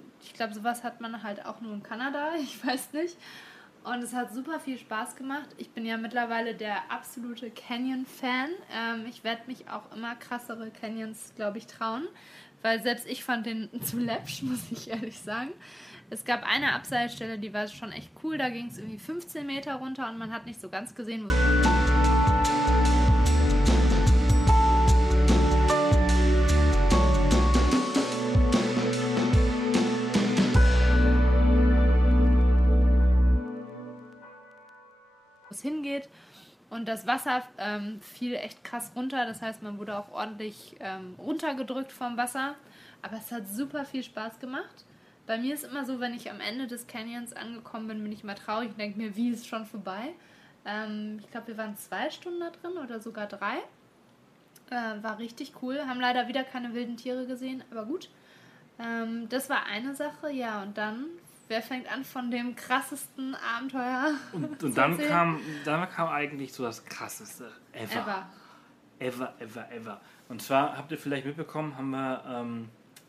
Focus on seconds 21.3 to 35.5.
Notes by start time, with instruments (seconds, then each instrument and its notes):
Already playing: analog synth bass B1, string machine B3 D4 A4, hammered dulcimer B4 C#5
21.63 hammered dulcimer A4, snare, ride, maracas
21.86 analog synth bass B1, maracas
22.04 ride, maracas
22.27 analog synth bass B1, kick, maracas
22.45 ride, maracas
22.67 analog synth bass B1, maracas
22.85 ride, maracas
23.08 kick
23.25 analog synth bass D2, ride, triangle, maracas
23.48 analog synth bass F#1, maracas
23.66 analog synth bass B1, snare, ride, maracas
23.89 analog synth bass F#1, snare, maracas
24.07 analog synth bass B1, kick, ride, maracas
24.29 kick, triangle, maracas
24.46 string machine D4 F#4, hammered dulcimer A4, kick, ride, maracas
24.88 kick, ride, maracas
25.10 analog synth bass B1, maracas
25.28 snare, ride, maracas
25.51 analog synth bass B1, maracas
25.68 hammered dulcimer D5, ride, maracas
25.92 analog synth bass B1, kick, maracas
26.09 ride, maracas
26.49 analog synth bass D2, ride, maracas
26.73 analog synth bass F#1, maracas
26.90 analog synth bass B1, hammered dulcimer C#5, snare, ride, maracas
27.13 analog synth bass F#1, maracas
27.31 analog synth bass B1, snare, ride, maracas
27.54 snare, ride, maracas
27.71 string machine B3 A4, snare, ride
27.95 snare, ride
28.12 ride
28.35 kick
28.52 snare, ride
28.77 snare
28.93 ride
29.17 snare
29.33 kick, ride
29.74 snare, ride
30.14 snare, ride
30.37 snare, ride
30.54 analog synth bass B1, string machine B3 A4 D5, hammered dulcimer B4, kick, crash